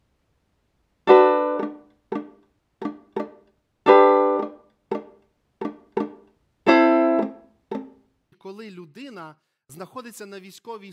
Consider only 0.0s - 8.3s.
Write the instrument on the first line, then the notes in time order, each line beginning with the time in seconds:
ukulele
1.07 D4 F#4 A4 B4
1.59 D4 A4
2.12 D4 A4
2.82 D4 A4
3.16 D4 A4
3.86 D4 G4 A4 B4
4.39 D4 A4
4.91 D4 A4
5.61 D4 A4
5.97 D4 A4
6.66 C4 E4 A4 C5
7.19 A4
7.71 C4 A4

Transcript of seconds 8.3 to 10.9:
коли людина знаходиться на військовій